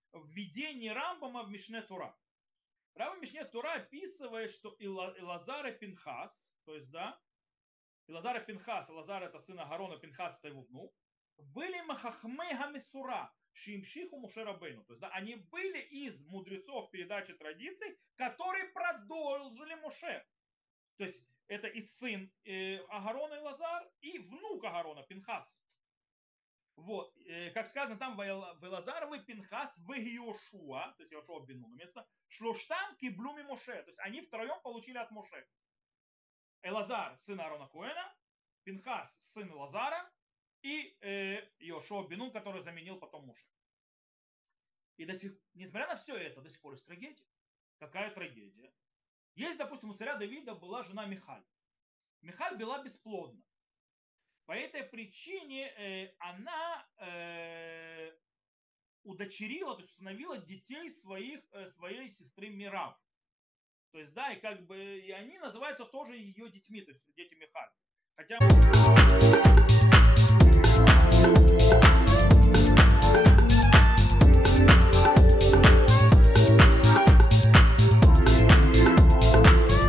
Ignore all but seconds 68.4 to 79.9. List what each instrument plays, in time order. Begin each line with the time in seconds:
Already playing: string machine G4 C#5 A#5
68.49 fingered electric bass A1, analog polysynth C#4 E4 G4 A#4, kick, closed hi-hat, tambourine
68.62 muted fingered electric bass stroke, closed hi-hat
68.73 fingered electric bass A2, cross-stick, open hi-hat, tambourine
68.86 fingered electric bass A2, closed hi-hat, tambourine
68.97 fingered electric bass A1, kick, clap, closed hi-hat
69.10 closed hi-hat
69.21 fingered electric bass A2, analog polysynth C#4 E4 G4 A#4, open hi-hat, tambourine
69.33 trumpet section G5, cross-stick, closed hi-hat, tambourine
69.45 fingered electric bass A1, kick, clap, closed hi-hat, tambourine
69.57 muted fingered electric bass stroke, cross-stick, closed hi-hat
69.69 fingered electric bass A2, open hi-hat, tambourine
69.81 fingered electric bass A2, closed hi-hat, tambourine
69.93 fingered electric bass A1, kick, clap, closed hi-hat
70.05 closed hi-hat
70.16 fingered electric bass A2, open hi-hat, tambourine
70.29 fingered electric bass A2, closed hi-hat, tambourine
70.40 fingered electric bass D2, string machine F3 E5 C6, analog polysynth C4 E4 F4 A4, kick, closed hi-hat, tambourine
70.53 closed hi-hat
70.64 fingered electric bass A1, cross-stick, open hi-hat, tambourine
70.76 fingered electric bass A1, closed hi-hat, tambourine
70.88 fingered electric bass D2, kick, clap, closed hi-hat
71.00 closed hi-hat
71.11 fingered electric bass A1, analog polysynth C4 E4 F4 A4, open hi-hat, tambourine
71.24 cross-stick, closed hi-hat, tambourine
71.36 fingered electric bass D2, kick, closed hi-hat, tambourine
71.48 muted fingered electric bass stroke, closed hi-hat
71.59 fingered electric bass A1, open hi-hat, tambourine
71.71 fingered electric bass A1, cross-stick, closed hi-hat, tambourine
71.83 fingered electric bass D2, kick, clap, closed hi-hat, tambourine
71.95 closed hi-hat
72.07 fingered electric bass G1, string machine A#3 A5, trumpet section D5, open hi-hat, tambourine
72.19 fingered electric bass G1, closed hi-hat, tambourine
72.30 fingered electric bass G2, analog polysynth A#3 D4 F4 A4, kick, closed hi-hat
72.43 muted fingered electric bass stroke, closed hi-hat
72.54 fingered electric bass G1, cross-stick, open hi-hat, tambourine
72.67 fingered electric bass G1, closed hi-hat, tambourine
72.78 fingered electric bass G2, kick, clap, closed hi-hat
72.91 closed hi-hat
73.02 fingered electric bass G1, analog polysynth A#3 D4 F4 A4, open hi-hat, tambourine
73.14 trumpet section G5, cross-stick, closed hi-hat, tambourine
73.26 fingered electric bass G2, kick, clap, closed hi-hat, tambourine
73.38 muted fingered electric bass stroke, cross-stick, closed hi-hat
73.49 fingered electric bass G1, trumpet section A5, open hi-hat, tambourine
73.62 fingered electric bass G1, trumpet section A5, closed hi-hat, tambourine
73.73 fingered electric bass G2, kick, clap, closed hi-hat, tambourine
73.86 closed hi-hat
73.97 fingered electric bass G1, open hi-hat, tambourine
74.09 fingered electric bass G1, closed hi-hat, tambourine
74.20 fingered electric bass F2, analog polysynth C4 D4 G4 A4, string machine G4 D5, kick, closed hi-hat, tambourine
74.34 closed hi-hat
74.45 fingered electric bass F1, cross-stick, open hi-hat, tambourine
74.57 fingered electric bass F1, closed hi-hat, tambourine
74.68 fingered electric bass F2, kick, clap, closed hi-hat, tambourine
74.81 closed hi-hat
74.92 fingered electric bass F1, analog polysynth C4 D4 G4 A4, open hi-hat, tambourine
75.05 cross-stick, closed hi-hat, tambourine
75.16 fingered electric bass F2, kick, closed hi-hat, tambourine
75.29 muted fingered electric bass stroke, closed hi-hat
75.40 fingered electric bass F1, open hi-hat, tambourine
75.53 fingered electric bass F1, cross-stick, closed hi-hat, tambourine
75.63 fingered electric bass F2, kick, clap, closed hi-hat, tambourine
75.77 closed hi-hat
75.88 fingered electric bass A2, string machine C#5 A#5, trumpet section C#5, open hi-hat, tambourine
76.00 fingered electric bass A2, closed hi-hat, tambourine
76.11 fingered electric bass A1, analog polysynth C#4 E4 G4 A#4, kick, closed hi-hat, tambourine
76.24 muted fingered electric bass stroke, closed hi-hat
76.35 fingered electric bass A2, cross-stick, open hi-hat, tambourine
76.48 fingered electric bass A2, closed hi-hat, tambourine
76.59 fingered electric bass A1, kick, clap, closed hi-hat, tambourine
76.72 closed hi-hat
76.83 fingered electric bass A2, analog polysynth C#4 E4 G4 A#4, open hi-hat, tambourine
76.96 trumpet section G5, cross-stick, closed hi-hat, tambourine
77.07 fingered electric bass A1, kick, clap, closed hi-hat, tambourine
77.20 muted fingered electric bass stroke, cross-stick, closed hi-hat
77.31 fingered electric bass A2, open hi-hat, tambourine
77.43 fingered electric bass A2, closed hi-hat, tambourine
77.55 fingered electric bass A1, kick, clap, closed hi-hat, tambourine
77.67 closed hi-hat
77.78 fingered electric bass A2, open hi-hat, tambourine
77.90 fingered electric bass A2, closed hi-hat, tambourine
78.01 fingered electric bass D2, string machine F3 E5 C6, analog polysynth C4 E4 F4 A4, kick, closed hi-hat, tambourine
78.15 closed hi-hat
78.26 fingered electric bass A1, cross-stick, open hi-hat, tambourine
78.38 fingered electric bass A1, closed hi-hat, tambourine
78.50 fingered electric bass D2, kick, clap, closed hi-hat
78.62 closed hi-hat
78.73 fingered electric bass A1, analog polysynth C4 E4 F4 A4, open hi-hat, tambourine
78.86 cross-stick, closed hi-hat, tambourine
78.97 fingered electric bass D2, kick, closed hi-hat
79.10 muted fingered electric bass stroke, closed hi-hat
79.21 fingered electric bass A1, open hi-hat, tambourine
79.33 fingered electric bass A1, cross-stick, closed hi-hat, tambourine
79.45 fingered electric bass D2, kick, clap, closed hi-hat, tambourine
79.58 closed hi-hat
79.69 fingered electric bass G1, string machine A#3 A5, trumpet section D5, open hi-hat, tambourine
79.82 fingered electric bass G1, closed hi-hat, tambourine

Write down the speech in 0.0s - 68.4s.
в введении Рамбама в Мишне Тура. Рава Мишне Тура описывает, что Илазар и Пинхас, то есть, да, Илазар и Пинхас, Илазар это сын Агарона, Пинхас это его внук, были Махахме Хамисура, Шимшиху Мушерабейну. То есть, да, они были из мудрецов передачи традиций, которые продолжили Муше. То есть, это и сын э, Агарона и Лазар, и внук Агарона, Пинхас. Вот, э, как сказано там, Велазаровы Пинхас в Иошуа, то есть Иошуа Бенуна место, Шлуштам Киблуми Моше, то есть они втроем получили от Моше. Элазар, сын Арона Коэна, Пинхас, сын Лазара, и э, Йошуа Бенун, который заменил потом Муше. И до сих, несмотря на все это, до сих пор есть трагедия. Какая трагедия? Есть, допустим, у царя Давида была жена Михаль. Михаль была бесплодна. По этой причине э, она э, удочерила, то есть установила детей своих, э, своей сестры Мирав. То есть, да, и как бы, и они называются тоже ее детьми, то есть дети Михаль. Хотя